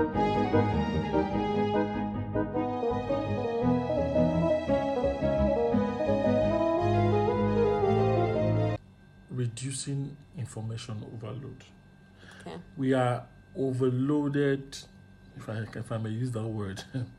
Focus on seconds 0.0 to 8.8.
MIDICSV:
0, 0, Header, 1, 12, 480
1, 0, Start_track
1, 0, Key_signature, 5, "minor"
1, 0, Tempo, 399734
1, 168, Time_signature, 6, 3, 24, 8
1, 3054, Tempo, 356083
1, 5934, Tempo, 349243
1, 11543, End_track
2, 0, Start_track
2, 0, Title_t, "Flute"
2, 0, Program_c, 0, 73
2, 171, Note_on_c, 0, 80, 66
2, 533, Note_on_c, 0, 78, 57
2, 551, Note_off_c, 0, 80, 0
2, 640, Note_on_c, 0, 80, 62
2, 658, Note_off_c, 0, 78, 0
2, 875, Note_off_c, 0, 80, 0
2, 892, Note_on_c, 0, 82, 55
2, 971, Note_off_c, 0, 82, 0
2, 1248, Note_on_c, 0, 80, 50
2, 1361, Note_off_c, 0, 80, 0
2, 1366, Note_on_c, 0, 79, 45
2, 1607, Note_on_c, 0, 80, 48
2, 1625, Note_off_c, 0, 79, 0
2, 2342, Note_off_c, 0, 80, 0
2, 11543, End_track
3, 0, Start_track
3, 0, Title_t, "Violin section"
3, 0, Program_c, 1, 48
3, 182, Note_on_c, 1, 80, 72
3, 501, Note_off_c, 1, 80, 0
3, 526, Note_on_c, 1, 78, 61
3, 637, Note_off_c, 1, 78, 0
3, 644, Note_on_c, 1, 80, 66
3, 876, Note_on_c, 1, 82, 68
3, 877, Note_off_c, 1, 80, 0
3, 1236, Note_off_c, 1, 82, 0
3, 1258, Note_on_c, 1, 80, 55
3, 1368, Note_off_c, 1, 80, 0
3, 1372, Note_on_c, 1, 79, 53
3, 1609, Note_off_c, 1, 79, 0
3, 1610, Note_on_c, 1, 80, 53
3, 2329, Note_off_c, 1, 80, 0
3, 3060, Note_on_c, 1, 80, 39
3, 5884, Note_off_c, 1, 80, 0
3, 5944, Note_on_c, 1, 80, 47
3, 8761, Note_off_c, 1, 80, 0
3, 8810, Note_on_c, 1, 80, 51
3, 9035, Note_off_c, 1, 80, 0
3, 9049, Note_on_c, 1, 77, 51
3, 9290, Note_off_c, 1, 77, 0
3, 9293, Note_on_c, 1, 80, 48
3, 9530, Note_on_c, 1, 77, 50
3, 9531, Note_off_c, 1, 80, 0
3, 9763, Note_on_c, 1, 80, 44
3, 9770, Note_off_c, 1, 77, 0
3, 9990, Note_off_c, 1, 80, 0
3, 10011, Note_on_c, 1, 77, 45
3, 10240, Note_on_c, 1, 75, 45
3, 10252, Note_off_c, 1, 77, 0
3, 10468, Note_off_c, 1, 75, 0
3, 10496, Note_on_c, 1, 77, 47
3, 10732, Note_off_c, 1, 77, 0
3, 10737, Note_on_c, 1, 75, 49
3, 10974, Note_off_c, 1, 75, 0
3, 10979, Note_on_c, 1, 77, 50
3, 11217, Note_off_c, 1, 77, 0
3, 11218, Note_on_c, 1, 75, 43
3, 11441, Note_off_c, 1, 75, 0
3, 11456, Note_on_c, 1, 77, 43
3, 11543, Note_off_c, 1, 77, 0
3, 11543, End_track
4, 0, Start_track
4, 0, Title_t, "Violin section"
4, 0, Program_c, 2, 48
4, 177, Note_on_c, 2, 68, 67
4, 498, Note_off_c, 2, 68, 0
4, 526, Note_on_c, 2, 66, 55
4, 639, Note_off_c, 2, 66, 0
4, 649, Note_on_c, 2, 68, 52
4, 874, Note_on_c, 2, 70, 51
4, 875, Note_off_c, 2, 68, 0
4, 1231, Note_on_c, 2, 68, 43
4, 1236, Note_off_c, 2, 70, 0
4, 1355, Note_off_c, 2, 68, 0
4, 1356, Note_on_c, 2, 67, 54
4, 1585, Note_on_c, 2, 68, 51
4, 1596, Note_off_c, 2, 67, 0
4, 2316, Note_off_c, 2, 68, 0
4, 3067, Note_on_c, 2, 75, 41
4, 4463, Note_off_c, 2, 75, 0
4, 4535, Note_on_c, 2, 76, 50
4, 7377, Note_on_c, 2, 75, 55
4, 7383, Note_off_c, 2, 76, 0
4, 8786, Note_off_c, 2, 75, 0
4, 8825, Note_on_c, 2, 75, 56
4, 9043, Note_off_c, 2, 75, 0
4, 9058, Note_on_c, 2, 77, 48
4, 9294, Note_off_c, 2, 77, 0
4, 9306, Note_on_c, 2, 75, 39
4, 9531, Note_on_c, 2, 77, 44
4, 9537, Note_off_c, 2, 75, 0
4, 9763, Note_on_c, 2, 75, 42
4, 9770, Note_off_c, 2, 77, 0
4, 9990, Note_off_c, 2, 75, 0
4, 10002, Note_on_c, 2, 77, 49
4, 10232, Note_off_c, 2, 77, 0
4, 10249, Note_on_c, 2, 77, 52
4, 10473, Note_off_c, 2, 77, 0
4, 10495, Note_on_c, 2, 75, 46
4, 10732, Note_off_c, 2, 75, 0
4, 10745, Note_on_c, 2, 77, 42
4, 10978, Note_off_c, 2, 77, 0
4, 10995, Note_on_c, 2, 75, 44
4, 11225, Note_off_c, 2, 75, 0
4, 11232, Note_on_c, 2, 77, 41
4, 11449, Note_off_c, 2, 77, 0
4, 11480, Note_on_c, 2, 75, 44
4, 11543, Note_off_c, 2, 75, 0
4, 11543, End_track
5, 0, Start_track
5, 0, Title_t, "Cor anglais"
5, 0, Program_c, 3, 69
5, 641, Note_on_c, 3, 71, 54
5, 721, Note_off_c, 3, 71, 0
5, 1358, Note_on_c, 3, 70, 41
5, 1443, Note_off_c, 3, 70, 0
5, 2099, Note_on_c, 3, 71, 40
5, 2183, Note_off_c, 3, 71, 0
5, 2832, Note_on_c, 3, 71, 40
5, 2912, Note_off_c, 3, 71, 0
5, 11543, End_track
6, 0, Start_track
6, 0, Title_t, "Clarinet"
6, 0, Program_c, 4, 71
6, 636, Note_on_c, 4, 63, 53
6, 718, Note_off_c, 4, 63, 0
6, 1368, Note_on_c, 4, 63, 44
6, 1450, Note_off_c, 4, 63, 0
6, 2102, Note_on_c, 4, 63, 44
6, 2185, Note_off_c, 4, 63, 0
6, 2829, Note_on_c, 4, 63, 39
6, 2909, Note_off_c, 4, 63, 0
6, 11543, End_track
7, 0, Start_track
7, 0, Title_t, "Viola section"
7, 0, Program_c, 5, 48
7, 168, Note_on_c, 5, 59, 55
7, 168, Note_on_c, 5, 63, 52
7, 261, Note_off_c, 5, 63, 0
7, 262, Note_off_c, 5, 59, 0
7, 406, Note_on_c, 5, 59, 48
7, 406, Note_on_c, 5, 63, 49
7, 499, Note_off_c, 5, 59, 0
7, 499, Note_off_c, 5, 63, 0
7, 637, Note_on_c, 5, 63, 42
7, 638, Note_on_c, 5, 59, 42
7, 731, Note_off_c, 5, 63, 0
7, 732, Note_off_c, 5, 59, 0
7, 868, Note_on_c, 5, 63, 43
7, 870, Note_on_c, 5, 55, 45
7, 964, Note_off_c, 5, 63, 0
7, 966, Note_off_c, 5, 55, 0
7, 1113, Note_on_c, 5, 55, 40
7, 1116, Note_on_c, 5, 63, 44
7, 1209, Note_off_c, 5, 55, 0
7, 1212, Note_off_c, 5, 63, 0
7, 1357, Note_on_c, 5, 55, 38
7, 1362, Note_on_c, 5, 63, 38
7, 1453, Note_off_c, 5, 55, 0
7, 1458, Note_off_c, 5, 63, 0
7, 1606, Note_on_c, 5, 59, 43
7, 1606, Note_on_c, 5, 63, 38
7, 1702, Note_off_c, 5, 59, 0
7, 1702, Note_off_c, 5, 63, 0
7, 1847, Note_on_c, 5, 63, 37
7, 1850, Note_on_c, 5, 59, 36
7, 1943, Note_off_c, 5, 63, 0
7, 1946, Note_off_c, 5, 59, 0
7, 2096, Note_on_c, 5, 63, 34
7, 2097, Note_on_c, 5, 59, 36
7, 2193, Note_off_c, 5, 59, 0
7, 2193, Note_off_c, 5, 63, 0
7, 2338, Note_on_c, 5, 59, 34
7, 2340, Note_on_c, 5, 63, 32
7, 2434, Note_off_c, 5, 59, 0
7, 2436, Note_off_c, 5, 63, 0
7, 2572, Note_on_c, 5, 59, 34
7, 2573, Note_on_c, 5, 63, 34
7, 2668, Note_off_c, 5, 59, 0
7, 2669, Note_off_c, 5, 63, 0
7, 2817, Note_on_c, 5, 63, 34
7, 2822, Note_on_c, 5, 59, 34
7, 2910, Note_off_c, 5, 63, 0
7, 2914, Note_off_c, 5, 59, 0
7, 3055, Note_on_c, 5, 63, 52
7, 3282, Note_off_c, 5, 63, 0
7, 3541, Note_on_c, 5, 71, 37
7, 3639, Note_off_c, 5, 71, 0
7, 3781, Note_on_c, 5, 63, 45
7, 4009, Note_off_c, 5, 63, 0
7, 4021, Note_on_c, 5, 68, 39
7, 4119, Note_off_c, 5, 68, 0
7, 4502, Note_on_c, 5, 59, 50
7, 4727, Note_off_c, 5, 59, 0
7, 4987, Note_on_c, 5, 68, 38
7, 5081, Note_off_c, 5, 68, 0
7, 5224, Note_on_c, 5, 59, 43
7, 5443, Note_off_c, 5, 59, 0
7, 5457, Note_on_c, 5, 64, 38
7, 5553, Note_off_c, 5, 64, 0
7, 5935, Note_on_c, 5, 61, 59
7, 6160, Note_off_c, 5, 61, 0
7, 6415, Note_on_c, 5, 68, 36
7, 6511, Note_off_c, 5, 68, 0
7, 6664, Note_on_c, 5, 61, 59
7, 6882, Note_off_c, 5, 61, 0
7, 6903, Note_on_c, 5, 64, 45
7, 6996, Note_off_c, 5, 64, 0
7, 7381, Note_on_c, 5, 59, 61
7, 7598, Note_off_c, 5, 59, 0
7, 7850, Note_on_c, 5, 68, 38
7, 7946, Note_off_c, 5, 68, 0
7, 8091, Note_on_c, 5, 59, 58
7, 8313, Note_off_c, 5, 59, 0
7, 8344, Note_on_c, 5, 63, 55
7, 8437, Note_off_c, 5, 63, 0
7, 8822, Note_on_c, 5, 68, 49
7, 9041, Note_off_c, 5, 68, 0
7, 9061, Note_on_c, 5, 71, 47
7, 9290, Note_on_c, 5, 68, 42
7, 9296, Note_off_c, 5, 71, 0
7, 9530, Note_off_c, 5, 68, 0
7, 9530, Note_on_c, 5, 71, 45
7, 9767, Note_on_c, 5, 68, 43
7, 9770, Note_off_c, 5, 71, 0
7, 9993, Note_off_c, 5, 68, 0
7, 10008, Note_on_c, 5, 71, 45
7, 10251, Note_off_c, 5, 71, 0
7, 10254, Note_on_c, 5, 69, 53
7, 10476, Note_off_c, 5, 69, 0
7, 10489, Note_on_c, 5, 72, 44
7, 10725, Note_on_c, 5, 69, 45
7, 10729, Note_off_c, 5, 72, 0
7, 10968, Note_off_c, 5, 69, 0
7, 10971, Note_on_c, 5, 72, 41
7, 11213, Note_off_c, 5, 72, 0
7, 11219, Note_on_c, 5, 69, 42
7, 11442, Note_off_c, 5, 69, 0
7, 11455, Note_on_c, 5, 72, 45
7, 11543, Note_off_c, 5, 72, 0
7, 11543, End_track
8, 0, Start_track
8, 0, Title_t, "Bassoon"
8, 0, Program_c, 6, 70
8, 634, Note_on_c, 6, 51, 54
8, 717, Note_off_c, 6, 51, 0
8, 1356, Note_on_c, 6, 55, 40
8, 1442, Note_off_c, 6, 55, 0
8, 2088, Note_on_c, 6, 56, 41
8, 2176, Note_off_c, 6, 56, 0
8, 2818, Note_on_c, 6, 56, 39
8, 2902, Note_off_c, 6, 56, 0
8, 3050, Note_on_c, 6, 59, 55
8, 3394, Note_off_c, 6, 59, 0
8, 3432, Note_on_c, 6, 58, 50
8, 3485, Note_off_c, 6, 58, 0
8, 3546, Note_on_c, 6, 59, 53
8, 3655, Note_off_c, 6, 59, 0
8, 3788, Note_on_c, 6, 61, 62
8, 3951, Note_off_c, 6, 61, 0
8, 4168, Note_on_c, 6, 59, 51
8, 4272, Note_on_c, 6, 58, 54
8, 4292, Note_off_c, 6, 59, 0
8, 4505, Note_on_c, 6, 59, 63
8, 4525, Note_off_c, 6, 58, 0
8, 4864, Note_off_c, 6, 59, 0
8, 4876, Note_on_c, 6, 63, 60
8, 4983, Note_on_c, 6, 61, 53
8, 5004, Note_off_c, 6, 63, 0
8, 5211, Note_off_c, 6, 61, 0
8, 5219, Note_on_c, 6, 63, 69
8, 5568, Note_off_c, 6, 63, 0
8, 5579, Note_on_c, 6, 64, 61
8, 5684, Note_off_c, 6, 64, 0
8, 5692, Note_on_c, 6, 63, 60
8, 5800, Note_off_c, 6, 63, 0
8, 5944, Note_on_c, 6, 61, 65
8, 6295, Note_off_c, 6, 61, 0
8, 6321, Note_on_c, 6, 59, 57
8, 6369, Note_off_c, 6, 59, 0
8, 6426, Note_on_c, 6, 61, 60
8, 6531, Note_off_c, 6, 61, 0
8, 6684, Note_on_c, 6, 63, 65
8, 7036, Note_on_c, 6, 61, 62
8, 7056, Note_off_c, 6, 63, 0
8, 7136, Note_off_c, 6, 61, 0
8, 7144, Note_on_c, 6, 58, 61
8, 7388, Note_on_c, 6, 59, 63
8, 7409, Note_off_c, 6, 58, 0
8, 7733, Note_off_c, 6, 59, 0
8, 7742, Note_on_c, 6, 63, 65
8, 7844, Note_off_c, 6, 63, 0
8, 7852, Note_on_c, 6, 61, 65
8, 8071, Note_off_c, 6, 61, 0
8, 8080, Note_on_c, 6, 63, 71
8, 8447, Note_on_c, 6, 64, 63
8, 8468, Note_off_c, 6, 63, 0
8, 8552, Note_off_c, 6, 64, 0
8, 8561, Note_on_c, 6, 64, 70
8, 8806, Note_on_c, 6, 65, 63
8, 8827, Note_off_c, 6, 64, 0
8, 9283, Note_off_c, 6, 65, 0
8, 9291, Note_on_c, 6, 68, 72
8, 9525, Note_on_c, 6, 71, 76
8, 9546, Note_off_c, 6, 68, 0
8, 9888, Note_off_c, 6, 71, 0
8, 9899, Note_on_c, 6, 70, 73
8, 10009, Note_on_c, 6, 68, 70
8, 10029, Note_off_c, 6, 70, 0
8, 10249, Note_on_c, 6, 67, 67
8, 10270, Note_off_c, 6, 68, 0
8, 10718, Note_off_c, 6, 67, 0
8, 10726, Note_on_c, 6, 65, 60
8, 10835, Note_off_c, 6, 65, 0
8, 10979, Note_on_c, 6, 63, 67
8, 11450, Note_off_c, 6, 63, 0
8, 11543, End_track
9, 0, Start_track
9, 0, Title_t, "French horn section"
9, 0, Program_c, 7, 60
9, 176, Note_on_c, 7, 56, 69
9, 497, Note_off_c, 7, 56, 0
9, 523, Note_on_c, 7, 54, 55
9, 636, Note_off_c, 7, 54, 0
9, 642, Note_on_c, 7, 56, 55
9, 871, Note_off_c, 7, 56, 0
9, 886, Note_on_c, 7, 58, 61
9, 1233, Note_on_c, 7, 56, 46
9, 1241, Note_off_c, 7, 58, 0
9, 1353, Note_off_c, 7, 56, 0
9, 1366, Note_on_c, 7, 55, 43
9, 1602, Note_off_c, 7, 55, 0
9, 1608, Note_on_c, 7, 56, 54
9, 2328, Note_off_c, 7, 56, 0
9, 11543, End_track
10, 0, Start_track
10, 0, Title_t, "Cello section"
10, 0, Program_c, 8, 48
10, 176, Note_on_c, 8, 44, 55
10, 268, Note_off_c, 8, 44, 0
10, 409, Note_on_c, 8, 44, 51
10, 501, Note_off_c, 8, 44, 0
10, 639, Note_on_c, 8, 44, 53
10, 733, Note_off_c, 8, 44, 0
10, 879, Note_on_c, 8, 39, 53
10, 974, Note_off_c, 8, 39, 0
10, 1121, Note_on_c, 8, 39, 47
10, 1216, Note_off_c, 8, 39, 0
10, 1358, Note_on_c, 8, 39, 41
10, 1454, Note_off_c, 8, 39, 0
10, 1606, Note_on_c, 8, 44, 42
10, 1702, Note_off_c, 8, 44, 0
10, 1853, Note_on_c, 8, 44, 37
10, 1949, Note_off_c, 8, 44, 0
10, 2101, Note_on_c, 8, 44, 40
10, 2197, Note_off_c, 8, 44, 0
10, 2339, Note_on_c, 8, 44, 42
10, 2435, Note_off_c, 8, 44, 0
10, 2578, Note_on_c, 8, 44, 40
10, 2674, Note_off_c, 8, 44, 0
10, 2819, Note_on_c, 8, 44, 35
10, 2912, Note_off_c, 8, 44, 0
10, 3053, Note_on_c, 8, 44, 50
10, 3151, Note_off_c, 8, 44, 0
10, 3545, Note_on_c, 8, 44, 37
10, 3642, Note_off_c, 8, 44, 0
10, 3792, Note_on_c, 8, 44, 51
10, 3888, Note_off_c, 8, 44, 0
10, 4030, Note_on_c, 8, 44, 36
10, 4127, Note_off_c, 8, 44, 0
10, 4515, Note_on_c, 8, 40, 55
10, 4609, Note_off_c, 8, 40, 0
10, 4998, Note_on_c, 8, 40, 38
10, 5090, Note_off_c, 8, 40, 0
10, 5225, Note_on_c, 8, 40, 55
10, 5319, Note_off_c, 8, 40, 0
10, 5467, Note_on_c, 8, 40, 41
10, 5560, Note_off_c, 8, 40, 0
10, 5932, Note_on_c, 8, 37, 58
10, 6030, Note_off_c, 8, 37, 0
10, 6415, Note_on_c, 8, 37, 42
10, 6511, Note_off_c, 8, 37, 0
10, 6650, Note_on_c, 8, 37, 61
10, 6747, Note_off_c, 8, 37, 0
10, 6893, Note_on_c, 8, 37, 45
10, 6989, Note_off_c, 8, 37, 0
10, 7363, Note_on_c, 8, 44, 60
10, 7460, Note_off_c, 8, 44, 0
10, 7845, Note_on_c, 8, 44, 45
10, 7942, Note_off_c, 8, 44, 0
10, 8082, Note_on_c, 8, 44, 59
10, 8180, Note_off_c, 8, 44, 0
10, 8322, Note_on_c, 8, 44, 46
10, 8419, Note_off_c, 8, 44, 0
10, 8805, Note_on_c, 8, 44, 59
10, 9442, Note_off_c, 8, 44, 0
10, 9532, Note_on_c, 8, 44, 58
10, 10168, Note_off_c, 8, 44, 0
10, 10260, Note_on_c, 8, 45, 54
10, 10889, Note_off_c, 8, 45, 0
10, 10974, Note_on_c, 8, 45, 54
10, 11543, Note_off_c, 8, 45, 0
10, 11543, End_track
11, 0, Start_track
11, 0, Title_t, "Timpani"
11, 0, Program_c, 10, 47
11, 178, Note_on_c, 10, 44, 60
11, 830, Note_off_c, 10, 44, 0
11, 11543, End_track
12, 0, Start_track
12, 0, Title_t, "Double bass section"
12, 0, Program_c, 11, 48
12, 176, Note_on_c, 11, 32, 54
12, 268, Note_off_c, 11, 32, 0
12, 409, Note_on_c, 11, 32, 54
12, 501, Note_off_c, 11, 32, 0
12, 645, Note_on_c, 11, 32, 51
12, 738, Note_off_c, 11, 32, 0
12, 876, Note_on_c, 11, 39, 51
12, 972, Note_off_c, 11, 39, 0
12, 1117, Note_on_c, 11, 39, 50
12, 1213, Note_off_c, 11, 39, 0
12, 1359, Note_on_c, 11, 39, 43
12, 1455, Note_off_c, 11, 39, 0
12, 1603, Note_on_c, 11, 32, 45
12, 1699, Note_off_c, 11, 32, 0
12, 1855, Note_on_c, 11, 32, 43
12, 1951, Note_off_c, 11, 32, 0
12, 2095, Note_on_c, 11, 32, 39
12, 2191, Note_off_c, 11, 32, 0
12, 2337, Note_on_c, 11, 32, 43
12, 2434, Note_off_c, 11, 32, 0
12, 2581, Note_on_c, 11, 32, 39
12, 2678, Note_off_c, 11, 32, 0
12, 2819, Note_on_c, 11, 32, 39
12, 2912, Note_off_c, 11, 32, 0
12, 3050, Note_on_c, 11, 32, 47
12, 3148, Note_off_c, 11, 32, 0
12, 3552, Note_on_c, 11, 32, 40
12, 3648, Note_off_c, 11, 32, 0
12, 3799, Note_on_c, 11, 32, 49
12, 3894, Note_off_c, 11, 32, 0
12, 4043, Note_on_c, 11, 32, 38
12, 4137, Note_off_c, 11, 32, 0
12, 4524, Note_on_c, 11, 28, 48
12, 4616, Note_off_c, 11, 28, 0
12, 4991, Note_on_c, 11, 28, 42
12, 5084, Note_off_c, 11, 28, 0
12, 5226, Note_on_c, 11, 28, 50
12, 5319, Note_off_c, 11, 28, 0
12, 5463, Note_on_c, 11, 28, 39
12, 5557, Note_off_c, 11, 28, 0
12, 5947, Note_on_c, 11, 37, 52
12, 6042, Note_off_c, 11, 37, 0
12, 6429, Note_on_c, 11, 37, 43
12, 6522, Note_off_c, 11, 37, 0
12, 6665, Note_on_c, 11, 37, 57
12, 6758, Note_off_c, 11, 37, 0
12, 6903, Note_on_c, 11, 37, 44
12, 6996, Note_off_c, 11, 37, 0
12, 7373, Note_on_c, 11, 32, 55
12, 7468, Note_off_c, 11, 32, 0
12, 7853, Note_on_c, 11, 32, 41
12, 7948, Note_off_c, 11, 32, 0
12, 8081, Note_on_c, 11, 32, 63
12, 8178, Note_off_c, 11, 32, 0
12, 8333, Note_on_c, 11, 32, 50
12, 8428, Note_off_c, 11, 32, 0
12, 8817, Note_on_c, 11, 32, 58
12, 9449, Note_off_c, 11, 32, 0
12, 9536, Note_on_c, 11, 32, 52
12, 10170, Note_off_c, 11, 32, 0
12, 10256, Note_on_c, 11, 33, 60
12, 10887, Note_off_c, 11, 33, 0
12, 10969, Note_on_c, 11, 33, 51
12, 11543, Note_off_c, 11, 33, 0
12, 11543, End_track
0, 0, End_of_file